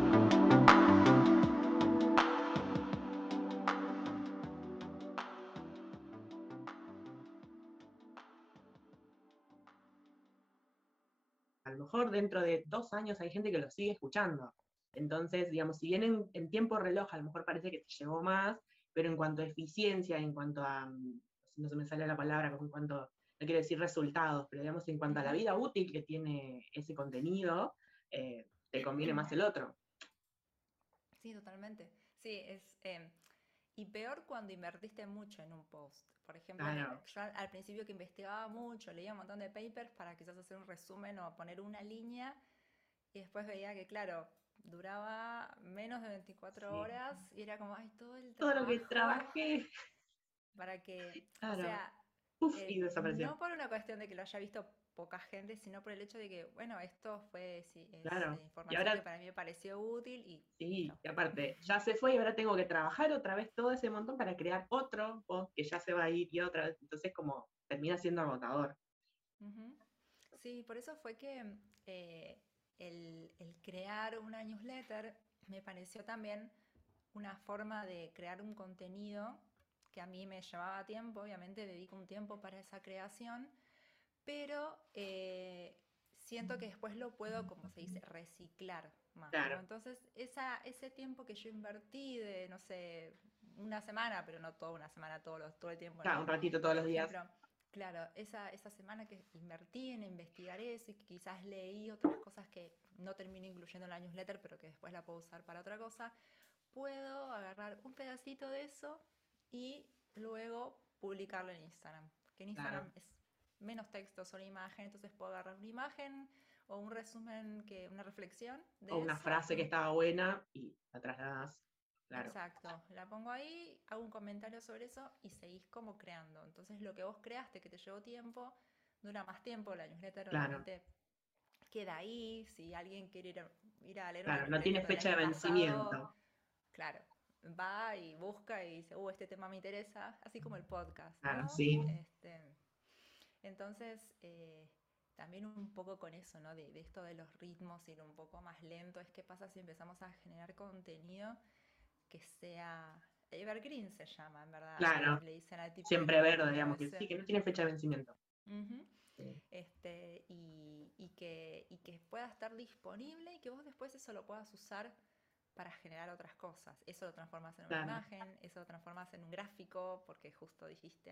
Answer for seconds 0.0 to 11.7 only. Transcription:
Already playing: tine electric piano G3 B3 D4 E4, string machine E4 B5
0.13 fm bass A2, closed hi-hat
0.30 tine electric piano G3 B3 D4 E4, closed hi-hat
0.50 fm bass C3, closed hi-hat
0.69 clap, closed hi-hat
0.87 fm bass G2, tine electric piano G3 B3 D4 E4, closed hi-hat
1.05 fm bass C3, closed hi-hat
1.26 closed hi-hat
1.43 tine electric piano A3 B3 D4 E4, string machine B4 A5, kick, closed hi-hat
1.63 closed hi-hat
1.81 fm bass G1, closed hi-hat
1.99 tine electric piano A3 B3 D4 E4, closed hi-hat
2.18 clap, closed hi-hat
2.38 closed hi-hat
2.55 fm bass G1, tine electric piano G3 B3 C4 D4, kick, closed hi-hat
2.76 kick, closed hi-hat
2.93 string machine D4 G5, kick, closed hi-hat
3.13 closed hi-hat
3.30 tine electric piano G3 B3 C4 D4, closed hi-hat
3.51 closed hi-hat
3.68 clap, closed hi-hat
3.87 tine electric piano G3 B3 C4 D4, closed hi-hat
4.06 fm bass A1, closed hi-hat
4.26 closed hi-hat
4.43 fm bass E2, tine electric piano G3 B3 D4 F#4, string machine F#4 D5, kick, closed hi-hat
4.63 closed hi-hat
4.81 fm bass E2, closed hi-hat
5.00 tine electric piano G3 B3 D4 F#4, closed hi-hat
5.19 clap, closed hi-hat
5.38 closed hi-hat
5.55 fm bass E2, tine electric piano G3 B3 D4 E4, kick, closed hi-hat
5.76 closed hi-hat
5.93 fm bass C2, string machine E4 B5, kick, closed hi-hat
6.13 fm bass A2, closed hi-hat
6.30 tine electric piano G3 B3 D4 E4, closed hi-hat
6.50 fm bass C3, closed hi-hat
6.68 clap, closed hi-hat
6.87 fm bass G2, tine electric piano G3 B3 D4 E4, closed hi-hat
7.06 fm bass C3, closed hi-hat
7.26 closed hi-hat
7.42 tine electric piano A3 B3 D4 E4, string machine A4 A5, kick, closed hi-hat
7.63 closed hi-hat
7.80 fm bass G1, closed hi-hat
7.99 tine electric piano A3 B3 D4 E4, closed hi-hat
8.18 clap, closed hi-hat
8.38 closed hi-hat
8.55 fm bass G1, tine electric piano G3 B3 C4 D4, kick, closed hi-hat
8.75 kick, closed hi-hat
8.93 fm bass A1, string machine D4 G5 C6, kick, closed hi-hat
9.13 closed hi-hat
9.31 closed hi-hat
9.49 fm bass A1, tine electric piano G3 B3 C4 D4, closed hi-hat
9.68 clap, closed hi-hat
9.88 closed hi-hat
10.05 tine electric piano G3 B3 C4 D4, closed hi-hat
10.26 closed hi-hat

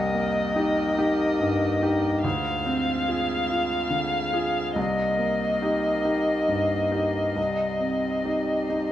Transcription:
Already playing: grand piano C2, harmonium A#3 G4 D#5, violin D#5
0.14 grand piano A#3
0.56 grand piano D#4 G4
0.98 grand piano D#4 G4
1.40 grand piano G2
1.83 grand piano D#4 G4
2.23 grand piano D2, harmonium G#3 F4 C5, violin F5
2.66 grand piano C4
3.07 grand piano F4 G#4
3.49 grand piano F4 G#4
3.90 grand piano D3
4.33 grand piano F4 G#4
4.76 grand piano C2, harmonium A#3 D#4, violin D#5
5.18 grand piano A#3
5.62 grand piano D#4 G4
6.05 grand piano D#4 G4
6.48 grand piano G2
6.91 grand piano D#4 G4
7.36 grand piano C2, harmonium G3 C5
7.80 grand piano C4
8.25 grand piano D#4 G4
8.70 grand piano D#4 G4

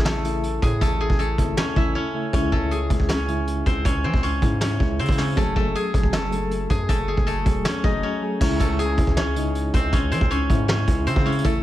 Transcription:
Already playing: 808-style bass A1, synth keys C#3 A3 E4, guzheng C#4 G#4 C#5 G#5
0.05 guzheng A3 A4, snare, closed hi-hat
0.24 synth keys C#3 A3 E4, closed hi-hat
0.43 closed hi-hat
0.62 808-style bass A2, guzheng G#4 G#5, kick, closed hi-hat
0.81 808-style bass A1, guzheng A3 A4, kick, closed hi-hat
1.01 guzheng G#4 G#5
1.10 808-style bass A1, kick
1.19 guzheng A3 A4, closed hi-hat
1.37 808-style bass G#1, synth keys C#3 A3 E4, kick, closed hi-hat
1.57 guzheng C#4 C#5, snare, closed hi-hat
1.76 808-style bass A1, synth keys C#3 A3 E4, guzheng E4 E5, kick
1.95 guzheng C#4 C#5
2.14 synth keys C#3 A3 E4
2.33 808-style bass C#2, synth keys C#3 G#3 E4, guzheng C#4 C#5, kick, closed hi-hat
2.52 808-style bass C#2, guzheng A3 A4, kick
2.71 guzheng G#4 G#5, closed hi-hat
2.89 808-style bass C#2, synth keys C#3 G#3 E4, kick, closed hi-hat
3.00 kick
3.09 guzheng C#4 C#5, snare, closed hi-hat
3.27 synth keys C#3 G#3 E4, closed hi-hat
3.47 closed hi-hat
3.66 808-style bass C#2, guzheng C4 C5, kick, closed hi-hat
3.85 808-style bass C#2, guzheng C#4 C#5, kick, closed hi-hat
4.04 808-style bass E3, guzheng C4 C5
4.14 808-style bass C#2, kick
4.23 guzheng C#4 C#5, closed hi-hat
4.41 808-style bass G#2, synth keys C#3 G#3 E4, kick, closed hi-hat
4.61 guzheng C#4 C#5, snare, closed hi-hat
4.79 808-style bass C#2, synth keys C#3 G#3 E4, kick
4.99 808-style bass C#3, guzheng C4 C5, closed hi-hat
5.05 808-style bass C#3, kick, closed hi-hat
5.12 closed hi-hat
5.17 synth keys C#3 G#3 C4, guzheng C#4 C#5, snare, open hi-hat
5.36 808-style bass F#1, synth keys F#3 A3 G#4, guzheng A3 A4, kick, closed hi-hat
5.56 808-style bass F#1, guzheng A3 A4, kick
5.75 guzheng G#4 G#5, closed hi-hat
5.93 808-style bass F#1, synth keys F#3 A3 A4, kick, closed hi-hat
6.03 kick
6.13 guzheng A3 A4, snare, closed hi-hat
6.31 synth keys F#3 A3 A4, closed hi-hat
6.51 closed hi-hat
6.70 808-style bass F#2, guzheng G#4 G#5, kick, closed hi-hat
6.89 808-style bass F#1, guzheng A3 A4, kick, closed hi-hat
7.08 guzheng G#4 G#5
7.17 808-style bass F#1, kick
7.27 guzheng A3 A4, closed hi-hat
7.45 808-style bass E1, synth keys F#3 A3 G#4, kick, closed hi-hat
7.65 guzheng C#4 C#5, snare, closed hi-hat
7.83 808-style bass F#1, synth keys F#3 A3 G#4, guzheng D#4 D#5, kick
8.03 guzheng C#4 C#5
8.21 synth keys F#3 A3 G#4
8.40 808-style bass C#2, synth keys C#3 G#3 E4, guzheng C#4 C#5, kick, crash
8.60 808-style bass C#2, guzheng A3 A4, kick, closed hi-hat
8.79 guzheng G#4 G#5, closed hi-hat
8.97 808-style bass C#2, synth keys C#3 G#3 E4, kick, closed hi-hat
9.07 kick
9.17 guzheng C#4 C#5, snare
9.35 synth keys C#3 G#3 D#4, closed hi-hat
9.55 closed hi-hat
9.74 808-style bass C#2, guzheng C4 C5, kick, closed hi-hat
9.93 808-style bass C#2, guzheng C#4 C#5, kick, closed hi-hat
10.12 808-style bass E3, guzheng C4 C5, closed hi-hat
10.21 808-style bass C#2, kick
10.31 guzheng C#4 C#5, closed hi-hat
10.49 808-style bass G#2, synth keys C#3 G#3 E4, kick, closed hi-hat
10.68 guzheng C#4 C#5, snare
10.87 808-style bass C#2, synth keys C#3 G#3 E4, kick, closed hi-hat
11.07 808-style bass C#3, guzheng C4 C5, closed hi-hat
11.16 808-style bass C#3, kick
11.25 synth keys C#3 G#3 E4, guzheng C#4 C#5, closed hi-hat
11.32 closed hi-hat
11.38 closed hi-hat
11.44 808-style bass A1, synth keys C#3 A3 E4, guzheng A3 A4, kick, closed hi-hat

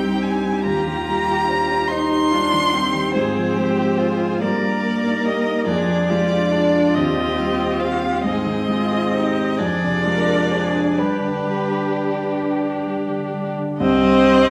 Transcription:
Already playing: grand piano C2 G2 G3 G4 C5, viola C4, violin D#4 G5, cello G4
0.05 grand piano G2
0.23 grand piano G3, violin G#5
0.45 grand piano G2
0.63 grand piano D#2, viola F4, violin G4 A#5
0.87 grand piano D#3
1.06 grand piano G3, violin G4
1.28 grand piano G4
1.47 violin D4, grand piano C5
1.71 grand piano G4
1.88 cello D#4, violin D#4 C6, viola D#4, grand piano C5
2.11 grand piano G4
2.31 grand piano G3, viola D4, cello F4
2.54 grand piano D#3
2.74 grand piano G3, viola C4, cello G4
2.95 grand piano D#3
3.14 grand piano G#2, violin F4 C5, cello G#4
3.37 grand piano F3
3.56 grand piano G#3, violin G4, cello G4
3.79 grand piano F4
3.98 cello F4, violin G#4, grand piano C5
4.20 grand piano F4
4.41 grand piano G2, viola A#3, violin A#4 D5, cello A#4
4.63 grand piano G3
4.83 grand piano A#3
5.06 grand piano D#4
5.25 grand piano G4, violin D#5
5.46 grand piano D#4
5.66 grand piano F2, viola D4, violin F4 D5, cello G#4
5.88 grand piano F3
6.09 grand piano G#3, viola F4, cello G4
6.31 grand piano D4
6.52 viola D4, cello F4, grand piano G#4
6.74 grand piano D4
6.94 grand piano D#2, viola C4, violin G4 D#5
7.18 grand piano D#3
7.39 grand piano G3
7.59 grand piano C4
7.80 grand piano C5, violin F5
8.01 grand piano C4
8.24 grand piano G#2, viola C4, cello D#4, violin G#4 D#5
8.46 grand piano D#3
8.68 grand piano G#3, cello F4, violin G#4
8.93 grand piano C4
9.14 violin D#4, cello G4, grand piano C5
9.38 grand piano C4
9.58 grand piano F2, viola D4, violin F4 D5, cello G#4
9.84 grand piano C3
10.05 grand piano G#3, cello A#4
10.27 grand piano D4
10.51 cello G#4, grand piano C5
10.74 grand piano D4
10.98 grand piano G2, viola D4, cello G4, violin G4 B4
11.22 grand piano D3
11.46 grand piano G3
11.69 grand piano D4
11.92 grand piano B4
12.15 grand piano D4
12.40 grand piano B4
12.86 grand piano G3
13.09 grand piano D3
13.33 grand piano G3
13.58 grand piano D3
13.78 grand piano C2, cello C4, viola C4, violin C5 D#5
14.04 grand piano G2
14.25 grand piano G3

